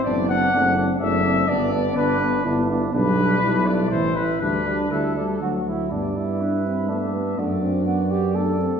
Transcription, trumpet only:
\new Staff \with { instrumentName = "Trumpet" } { \time 3/4 \key g \major \tempo 4 = 123 d''8 fis''4 r8 e''4 | d''4 b'4 r4 | b'4. d''8 c''8 b'8 | b'4 a'4 r4 |
d''4 b'4 e''4 | d''2. | }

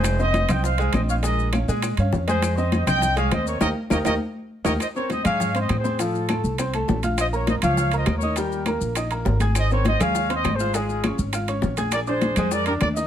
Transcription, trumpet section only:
\new Staff \with { instrumentName = "Trumpet section" } { \time 4/4 \key aes \major \tempo 4 = 202 <aes' c''>8 <c'' ees''>4 <ees'' g''>8 <c'' f''>4 <c'' ees''>8 <des'' f''>8 | <bes' ees''>4 r2 r8 <aes' c''>8~ | <aes' c''>8 <c'' ees''>4 <ees'' g''>4 <des'' f''>8 <c'' ees''>8 <bes' des''>8 | <bes' des'' ees''>8 r8 <bes' des'' ees''>8 <bes' des'' ees''>8 r4. <bes' des'' ees''>8 |
<c'' ees''>8 <bes' des''>8 <c'' ees''>8 <des'' f''>8~ \tuplet 3/2 { <des'' f''>4 <c'' ees''>8~ <c'' ees''>8 <aes' c''>4 } | <f' a'>4. r2 r8 | <c'' ees''>8 <bes' des''>8 <c'' ees''>8 <des'' f''>8~ \tuplet 3/2 { <des'' f''>4 <c'' ees''>8~ <c'' ees''>8 <bes' des''>4 } | <g' bes'>4. r2 r8 |
<c'' ees''>8 <bes' des''>8 <c'' ees''>8 <des'' f''>8~ \tuplet 3/2 { <des'' f''>4 <c'' ees''>8~ <c'' ees''>8 <aes' c''>4 } | <f' aes'>4. r2 r8 | <bes' d''>8 <aes' c''>4. <bes' d''>8 <g' bes'>8 <bes' d''>8 <bes' ees''>8 | }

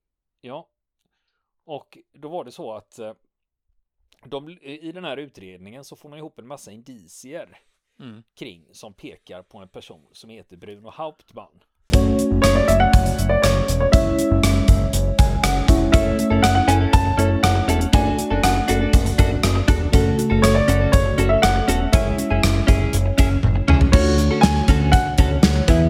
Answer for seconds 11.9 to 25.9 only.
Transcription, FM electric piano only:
\new Staff \with { instrumentName = "FM electric piano" } { \time 4/4 \key d \lydian \tempo 4 = 120 << { r1 | r2 r8 gis''8 fis''8 e''8 | r1 | r1 |
r1 | r1 | d4. r2 e8 | } \\ { <a cis' fis' cis''>1 | <gis cis' e' cis''>2.~ <gis cis' e' cis''>8 <gis cis' e' cis''>8 | <a cis' e' cis''>2~ <a cis' e' cis''>8 <a cis' e' cis''>4. | <a d' fis' d''>1 |
<cis a fis' a'>1 | <gis cis' e' cis''>1 | <a d' eis' fis' cis''>2.~ <a d' eis' fis' cis''>8 <b e' gis' e''>8 | } >> }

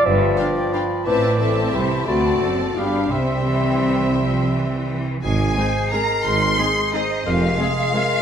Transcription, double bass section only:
\new Staff \with { instrumentName = "Double bass section" } { \clef bass \time 3/4 \key c \major \tempo 4 = 174 g,,4 r2 | a,,2 c,4 | d,4 fis,,4 g,,4 | c,2.~ |
c,2~ c,8 r8 | \key aes \major aes,,4 r2 | aes,,4 r2 | f,,4 r2 | }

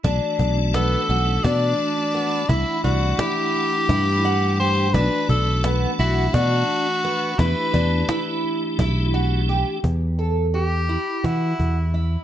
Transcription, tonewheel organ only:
\new Staff \with { instrumentName = "Tonewheel organ" } { \time 7/8 \key e \minor \tempo 4 = 86 <e a d' fis'>2.~ <e a d' fis'>8 | <e a d' fis''>2.~ <e a d' fis''>8 | <e a d' fis'>2.~ <e a d' fis'>8 | <e a d' g'>2.~ <e a d' g'>8 |
r2. r8 | }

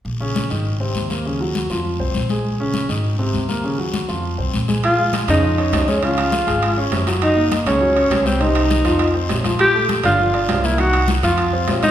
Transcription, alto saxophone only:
\new Staff \with { instrumentName = "Alto saxophone" } { \time 4/4 \key bes \minor \tempo 4 = 202 r1 | r1 | r1 | r1 |
f'4 r8 ees'2 des'8 | f'2. r4 | ees'4 r8 des'2 c'8 | ees'2. r4 |
g'4 r8 f'2 e'8 | ges'4 r8 f'2 ees'8 | }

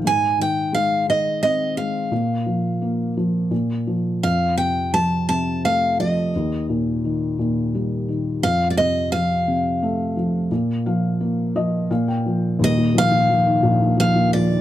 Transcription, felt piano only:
<<
  \new Staff \with { instrumentName = "Felt piano" } { \time 3/4 \key ees \major \tempo 4 = 86 r2. | r2. | r2. | r2. |
r2. | r8 f''4 ees''8 f''16 g''8. | r2. | }
  \new Staff \with { instrumentName = "Felt piano" } { \clef bass \time 3/4 \key ees \major aes,8 ees8 aes8 ees8 c'8 aes8 | bes,8 f8 bes8 f8 bes,8 f8 | f,8 c8 f8 c8 a8 f8 | ees,8 bes,8 ees8 bes,8 g8 ees8 |
f,8 c8 f8 c8 a8 f8 | bes,8 f8 bes8 f8 bes,8 f8 | <ees,, ees,>16 bes,16 f16 bes,16 f16 ees16 <bes,, bes,>16 bes,16 f16 bes,16 f16 ees16 | }
>>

